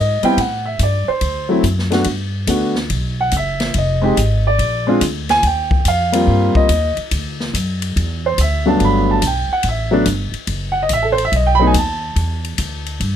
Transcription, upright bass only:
0, 0, Header, 1, 3, 480
1, 0, Start_track
1, 0, Tempo, 421053
1, 424, Time_signature, 4, 2, 24, 8
1, 14996, End_track
2, 0, Start_track
2, 0, Title_t, "Upright bass"
2, 0, Program_c, 0, 32
2, 0, Note_on_c, 0, 44, 89
2, 239, Note_off_c, 0, 44, 0
2, 423, Note_on_c, 0, 45, 75
2, 890, Note_off_c, 0, 45, 0
2, 902, Note_on_c, 0, 43, 80
2, 1200, Note_off_c, 0, 43, 0
2, 1382, Note_on_c, 0, 38, 78
2, 1851, Note_off_c, 0, 38, 0
2, 1858, Note_on_c, 0, 42, 86
2, 2329, Note_off_c, 0, 42, 0
2, 2339, Note_on_c, 0, 43, 82
2, 2810, Note_off_c, 0, 43, 0
2, 2817, Note_on_c, 0, 38, 76
2, 3289, Note_off_c, 0, 38, 0
2, 3308, Note_on_c, 0, 35, 82
2, 3775, Note_off_c, 0, 35, 0
2, 3789, Note_on_c, 0, 30, 77
2, 4255, Note_off_c, 0, 30, 0
2, 4270, Note_on_c, 0, 29, 84
2, 4736, Note_off_c, 0, 29, 0
2, 4749, Note_on_c, 0, 32, 86
2, 5215, Note_off_c, 0, 32, 0
2, 5226, Note_on_c, 0, 34, 82
2, 5694, Note_off_c, 0, 34, 0
2, 5716, Note_on_c, 0, 38, 87
2, 6179, Note_off_c, 0, 38, 0
2, 6190, Note_on_c, 0, 39, 85
2, 6656, Note_off_c, 0, 39, 0
2, 6667, Note_on_c, 0, 41, 83
2, 7134, Note_off_c, 0, 41, 0
2, 7151, Note_on_c, 0, 43, 86
2, 7445, Note_off_c, 0, 43, 0
2, 7625, Note_on_c, 0, 39, 100
2, 7922, Note_off_c, 0, 39, 0
2, 8109, Note_on_c, 0, 38, 80
2, 8574, Note_off_c, 0, 38, 0
2, 8590, Note_on_c, 0, 42, 87
2, 9054, Note_off_c, 0, 42, 0
2, 9077, Note_on_c, 0, 40, 97
2, 9538, Note_off_c, 0, 40, 0
2, 9552, Note_on_c, 0, 38, 83
2, 10015, Note_off_c, 0, 38, 0
2, 10037, Note_on_c, 0, 31, 87
2, 10497, Note_off_c, 0, 31, 0
2, 10506, Note_on_c, 0, 35, 74
2, 10801, Note_off_c, 0, 35, 0
2, 10988, Note_on_c, 0, 33, 86
2, 11452, Note_off_c, 0, 33, 0
2, 11467, Note_on_c, 0, 31, 92
2, 11757, Note_off_c, 0, 31, 0
2, 11938, Note_on_c, 0, 30, 81
2, 12406, Note_off_c, 0, 30, 0
2, 12419, Note_on_c, 0, 33, 73
2, 12886, Note_off_c, 0, 33, 0
2, 12906, Note_on_c, 0, 35, 86
2, 13369, Note_off_c, 0, 35, 0
2, 13382, Note_on_c, 0, 39, 93
2, 13847, Note_off_c, 0, 39, 0
2, 13859, Note_on_c, 0, 40, 84
2, 14326, Note_off_c, 0, 40, 0
2, 14346, Note_on_c, 0, 38, 78
2, 14809, Note_off_c, 0, 38, 0
2, 14821, Note_on_c, 0, 43, 93
2, 14996, Note_off_c, 0, 43, 0
2, 14996, End_track
3, 0, Start_track
3, 0, Title_t, "Muted upright bass strokes"
3, 260, Note_on_c, 9, 29, 45
3, 374, Note_off_c, 9, 29, 0
3, 1237, Note_on_c, 9, 29, 34
3, 1351, Note_off_c, 9, 29, 0
3, 7467, Note_on_c, 9, 29, 44
3, 7581, Note_off_c, 9, 29, 0
3, 7947, Note_on_c, 9, 29, 43
3, 8061, Note_off_c, 9, 29, 0
3, 10817, Note_on_c, 9, 29, 36
3, 10931, Note_off_c, 9, 29, 0
3, 11764, Note_on_c, 9, 29, 44
3, 11878, Note_off_c, 9, 29, 0
3, 14996, End_track
0, 0, End_of_file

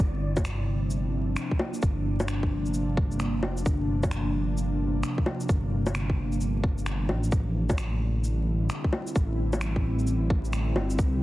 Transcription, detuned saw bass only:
0, 0, Header, 1, 2, 480
1, 0, Start_track
1, 0, Tempo, 458015
1, 1914, Time_signature, 4, 2, 24, 8
1, 11760, End_track
2, 0, Start_track
2, 0, Title_t, "Detuned saw bass"
2, 0, Program_c, 0, 39
2, 0, Note_on_c, 0, 31, 97
2, 1423, Note_off_c, 0, 31, 0
2, 1914, Note_on_c, 0, 31, 95
2, 3598, Note_on_c, 0, 29, 99
2, 3614, Note_off_c, 0, 31, 0
2, 3822, Note_off_c, 0, 29, 0
2, 3838, Note_on_c, 0, 31, 98
2, 5264, Note_off_c, 0, 31, 0
2, 5758, Note_on_c, 0, 31, 94
2, 7436, Note_on_c, 0, 33, 95
2, 7451, Note_off_c, 0, 31, 0
2, 7661, Note_off_c, 0, 33, 0
2, 7675, Note_on_c, 0, 33, 97
2, 9103, Note_off_c, 0, 33, 0
2, 9598, Note_on_c, 0, 33, 94
2, 11278, Note_on_c, 0, 31, 101
2, 11294, Note_off_c, 0, 33, 0
2, 11502, Note_off_c, 0, 31, 0
2, 11516, Note_on_c, 0, 36, 94
2, 11760, Note_off_c, 0, 36, 0
2, 11760, End_track
0, 0, End_of_file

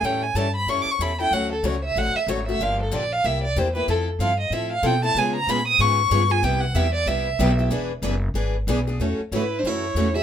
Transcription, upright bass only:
0, 0, Header, 1, 3, 480
1, 0, Start_track
1, 0, Tempo, 319829
1, 59, Time_signature, 4, 2, 24, 8
1, 15341, End_track
2, 0, Start_track
2, 0, Title_t, "Upright bass"
2, 0, Program_c, 0, 32
2, 30, Note_on_c, 0, 45, 81
2, 510, Note_off_c, 0, 45, 0
2, 519, Note_on_c, 0, 43, 89
2, 990, Note_off_c, 0, 43, 0
2, 999, Note_on_c, 0, 42, 91
2, 1270, Note_off_c, 0, 42, 0
2, 1484, Note_on_c, 0, 40, 93
2, 1957, Note_off_c, 0, 40, 0
2, 1966, Note_on_c, 0, 38, 87
2, 2433, Note_off_c, 0, 38, 0
2, 2442, Note_on_c, 0, 37, 90
2, 2916, Note_off_c, 0, 37, 0
2, 2934, Note_on_c, 0, 33, 89
2, 3202, Note_off_c, 0, 33, 0
2, 3402, Note_on_c, 0, 32, 104
2, 3877, Note_off_c, 0, 32, 0
2, 3894, Note_on_c, 0, 31, 83
2, 4363, Note_off_c, 0, 31, 0
2, 4382, Note_on_c, 0, 34, 92
2, 4847, Note_off_c, 0, 34, 0
2, 4868, Note_on_c, 0, 36, 92
2, 5330, Note_off_c, 0, 36, 0
2, 5343, Note_on_c, 0, 40, 95
2, 5808, Note_off_c, 0, 40, 0
2, 5820, Note_on_c, 0, 41, 83
2, 6279, Note_off_c, 0, 41, 0
2, 6288, Note_on_c, 0, 43, 92
2, 6751, Note_off_c, 0, 43, 0
2, 6760, Note_on_c, 0, 45, 93
2, 7235, Note_off_c, 0, 45, 0
2, 7246, Note_on_c, 0, 47, 99
2, 7718, Note_off_c, 0, 47, 0
2, 7727, Note_on_c, 0, 49, 90
2, 8199, Note_off_c, 0, 49, 0
2, 8212, Note_on_c, 0, 46, 98
2, 8676, Note_off_c, 0, 46, 0
2, 8685, Note_on_c, 0, 44, 86
2, 9157, Note_off_c, 0, 44, 0
2, 9166, Note_on_c, 0, 43, 101
2, 9634, Note_off_c, 0, 43, 0
2, 9643, Note_on_c, 0, 36, 91
2, 10112, Note_off_c, 0, 36, 0
2, 10121, Note_on_c, 0, 40, 103
2, 10587, Note_off_c, 0, 40, 0
2, 10596, Note_on_c, 0, 36, 85
2, 11071, Note_off_c, 0, 36, 0
2, 11093, Note_on_c, 0, 35, 111
2, 11560, Note_off_c, 0, 35, 0
2, 11567, Note_on_c, 0, 28, 83
2, 12026, Note_off_c, 0, 28, 0
2, 12035, Note_on_c, 0, 30, 97
2, 12511, Note_off_c, 0, 30, 0
2, 12517, Note_on_c, 0, 32, 98
2, 12991, Note_off_c, 0, 32, 0
2, 13012, Note_on_c, 0, 35, 102
2, 13479, Note_off_c, 0, 35, 0
2, 13504, Note_on_c, 0, 40, 72
2, 13765, Note_off_c, 0, 40, 0
2, 13982, Note_on_c, 0, 44, 85
2, 14444, Note_off_c, 0, 44, 0
2, 14461, Note_on_c, 0, 42, 88
2, 14920, Note_off_c, 0, 42, 0
2, 14929, Note_on_c, 0, 40, 93
2, 15341, Note_off_c, 0, 40, 0
2, 15341, End_track
3, 0, Start_track
3, 0, Title_t, "Muted upright bass strokes"
3, 1279, Note_on_c, 9, 29, 46
3, 1429, Note_off_c, 9, 29, 0
3, 3219, Note_on_c, 9, 29, 41
3, 3369, Note_off_c, 9, 29, 0
3, 13800, Note_on_c, 9, 29, 39
3, 13950, Note_off_c, 9, 29, 0
3, 15341, End_track
0, 0, End_of_file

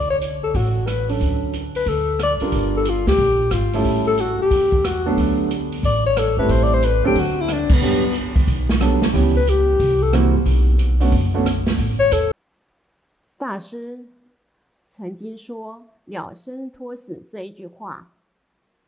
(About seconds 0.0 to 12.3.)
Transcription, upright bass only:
0, 0, Header, 1, 3, 480
1, 0, Start_track
1, 0, Key_signature, 2, "major"
1, 0, Tempo, 330579
1, 1745, Time_signature, 4, 2, 24, 8
1, 17887, End_track
2, 0, Start_track
2, 0, Title_t, "Upright bass"
2, 0, Program_c, 0, 32
2, 0, Note_on_c, 0, 38, 77
2, 737, Note_off_c, 0, 38, 0
2, 793, Note_on_c, 0, 33, 87
2, 1702, Note_off_c, 0, 33, 0
2, 1756, Note_on_c, 0, 38, 72
2, 2664, Note_off_c, 0, 38, 0
2, 2702, Note_on_c, 0, 38, 74
2, 3439, Note_off_c, 0, 38, 0
2, 3666, Note_on_c, 0, 31, 81
2, 4401, Note_off_c, 0, 31, 0
2, 4448, Note_on_c, 0, 38, 70
2, 4611, Note_off_c, 0, 38, 0
2, 4625, Note_on_c, 0, 34, 89
2, 5072, Note_off_c, 0, 34, 0
2, 5096, Note_on_c, 0, 32, 71
2, 5547, Note_off_c, 0, 32, 0
2, 5582, Note_on_c, 0, 33, 77
2, 6318, Note_off_c, 0, 33, 0
2, 6545, Note_on_c, 0, 40, 88
2, 7456, Note_off_c, 0, 40, 0
2, 7517, Note_on_c, 0, 38, 81
2, 8423, Note_off_c, 0, 38, 0
2, 8464, Note_on_c, 0, 33, 82
2, 9198, Note_off_c, 0, 33, 0
2, 9250, Note_on_c, 0, 31, 68
2, 9410, Note_off_c, 0, 31, 0
2, 9426, Note_on_c, 0, 33, 79
2, 10160, Note_off_c, 0, 33, 0
2, 10219, Note_on_c, 0, 39, 67
2, 10376, Note_off_c, 0, 39, 0
2, 10396, Note_on_c, 0, 38, 86
2, 11125, Note_off_c, 0, 38, 0
2, 11176, Note_on_c, 0, 38, 68
2, 11334, Note_off_c, 0, 38, 0
2, 11365, Note_on_c, 0, 31, 74
2, 12268, Note_off_c, 0, 31, 0
2, 12305, Note_on_c, 0, 35, 87
2, 13040, Note_off_c, 0, 35, 0
2, 13270, Note_on_c, 0, 37, 74
2, 14181, Note_off_c, 0, 37, 0
2, 14225, Note_on_c, 0, 36, 85
2, 14960, Note_off_c, 0, 36, 0
2, 15019, Note_on_c, 0, 42, 76
2, 15176, Note_off_c, 0, 42, 0
2, 15187, Note_on_c, 0, 35, 82
2, 16098, Note_off_c, 0, 35, 0
2, 16147, Note_on_c, 0, 30, 92
2, 17056, Note_off_c, 0, 30, 0
2, 17102, Note_on_c, 0, 33, 78
2, 17548, Note_off_c, 0, 33, 0
2, 17592, Note_on_c, 0, 40, 75
2, 17887, Note_off_c, 0, 40, 0
2, 17887, End_track
3, 0, Start_track
3, 0, Title_t, "Muted upright bass strokes"
3, 3500, Note_on_c, 9, 29, 32
3, 3646, Note_off_c, 9, 29, 0
3, 6374, Note_on_c, 9, 29, 39
3, 6520, Note_off_c, 9, 29, 0
3, 13097, Note_on_c, 9, 29, 42
3, 13242, Note_off_c, 9, 29, 0
3, 17887, End_track
0, 0, End_of_file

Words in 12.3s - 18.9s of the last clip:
大师曾经说“了生脱死”这一句话，